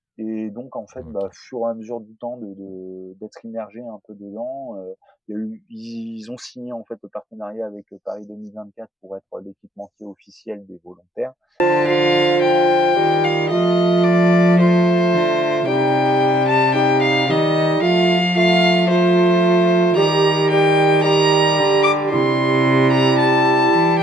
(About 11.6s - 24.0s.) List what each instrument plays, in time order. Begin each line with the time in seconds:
Already playing: cello D3, bassoon F3, recorder F4, violin A5
11.87 bassoon F3, recorder F4, violin F5
12.42 violin G5
12.96 cello D#3, bassoon G3
13.24 violin F5
13.49 cello F3, bassoon A3, recorder F4, violin D#5
14.03 violin D5
14.59 bassoon A3, recorder F4, violin C5
15.13 cello D3
15.66 cello C3, bassoon G3, recorder D#4, violin G5
16.48 violin A5
16.74 bassoon G3, recorder D#4, violin G5
17.02 violin F5
17.28 cello D#3, bassoon G3, recorder D#4, violin D#5
17.82 cello F3, bassoon A3, recorder F4, violin F5
18.35 bassoon A3, recorder F4, violin F5
18.89 bassoon A3, recorder F4, violin C5
19.97 cello D#3, bassoon G3, recorder G4, violin A#5
20.50 bassoon G3, recorder G4, violin G5
21.04 bassoon G3, recorder G4, violin A#5
21.59 cello D3
21.83 violin D6
22.11 cello C3, bassoon G3, recorder E4, violin C6
22.91 violin A#5
23.19 violin A5
23.74 cello E3
23.99 violin G5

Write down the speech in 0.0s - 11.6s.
Et donc en fait, bah, fur et à mesure du temps de d'être immergé un peu dedans, euh, y a eu, ils ont signé en fait le partenariat avec Paris 2024 pour être l'équipementier officiel des volontaires.